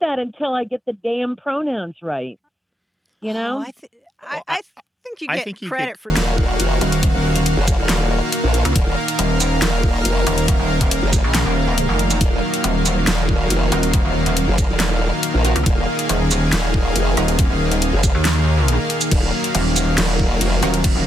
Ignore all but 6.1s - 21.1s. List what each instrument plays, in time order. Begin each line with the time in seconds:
Already playing: supersaw synth D#3 A#3 F#4 F5
6.16 wobble bass D#1, snare, clap, closed hi-hat
6.38 kick
6.60 wobble bass F1, closed hi-hat
6.81 wobble bass D#1, closed hi-hat
6.92 closed hi-hat
7.03 kick, closed hi-hat
7.14 wobble bass D#1
7.36 closed hi-hat
7.46 closed hi-hat
7.57 wobble bass F#1
7.68 kick, closed hi-hat, shaker
7.79 wobble bass D#1
7.89 snare, clap, closed hi-hat
8.32 closed hi-hat
8.44 wobble bass A#1
8.54 closed hi-hat
8.65 wobble bass C#2, closed hi-hat
8.76 wobble bass D#1, supersaw synth A#4, kick, closed hi-hat
9.08 closed hi-hat
9.19 wobble bass D#1, closed hi-hat
9.40 closed hi-hat, shaker
9.62 wobble bass D#1, snare, clap, closed hi-hat
9.83 kick
10.05 wobble bass F1, closed hi-hat
10.27 wobble bass D#1, closed hi-hat
10.38 closed hi-hat
10.48 kick, closed hi-hat
10.59 wobble bass D#1
10.81 kick, closed hi-hat
10.91 closed hi-hat
11.03 wobble bass F#1
11.13 kick, closed hi-hat, shaker
11.24 wobble bass A#1
11.35 snare, clap, closed hi-hat
11.46 wobble bass D#1
11.78 closed hi-hat
11.89 wobble bass F1
11.99 closed hi-hat
12.10 closed hi-hat, shaker
12.21 wobble bass D#1, supersaw synth F#3, kick, closed hi-hat
12.54 closed hi-hat
12.64 wobble bass D#1, closed hi-hat
12.86 closed hi-hat, shaker
13.07 wobble bass D#1, snare, clap, closed hi-hat
13.29 kick
13.50 wobble bass F1, closed hi-hat
13.72 wobble bass D#1, synth stab D#4 F4 F#4 A#4, closed hi-hat
13.83 closed hi-hat
13.94 kick, closed hi-hat
14.05 wobble bass D#1
14.26 closed hi-hat
14.37 closed hi-hat
14.48 wobble bass F#1
14.58 kick, closed hi-hat, shaker
14.69 wobble bass D#1
14.80 snare, clap, closed hi-hat
15.23 closed hi-hat
15.34 wobble bass A#1
15.45 synth stab D#4 F4 F#4 A#4, closed hi-hat
15.56 wobble bass C#2, closed hi-hat
15.66 wobble bass D#1, supersaw synth G#4, kick, closed hi-hat
15.99 closed hi-hat
16.09 wobble bass D#1, closed hi-hat
16.31 closed hi-hat, shaker
16.52 wobble bass D#1, snare, clap, closed hi-hat
16.74 kick
16.96 wobble bass F1, closed hi-hat
17.17 wobble bass D#1, synth stab D#4 F4 F#4 A#4, closed hi-hat
17.28 closed hi-hat
17.39 kick, closed hi-hat
17.50 wobble bass D#1
17.72 closed hi-hat
17.82 closed hi-hat
17.93 wobble bass F#1
18.04 kick, closed hi-hat, shaker
18.15 wobble bass D#2
18.25 snare, clap, closed hi-hat
18.68 closed hi-hat
18.90 closed hi-hat
19.01 closed hi-hat, shaker
19.11 wobble bass D#1, supersaw synth F#3, kick, closed hi-hat, crash
19.44 closed hi-hat
19.55 wobble bass D#1, closed hi-hat, crash
19.76 closed hi-hat, shaker
19.98 wobble bass D#1, snare, clap, closed hi-hat, crash
20.19 kick
20.41 wobble bass F1, closed hi-hat, crash
20.63 wobble bass D#1, synth stab D#4 F4 F#4 A#4, closed hi-hat
20.74 closed hi-hat
20.84 kick, closed hi-hat, crash
20.95 wobble bass D#1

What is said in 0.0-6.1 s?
that until I get the damn pronouns right. You know? Oh, I, th- I, Well, I think you I get think you credit get- for,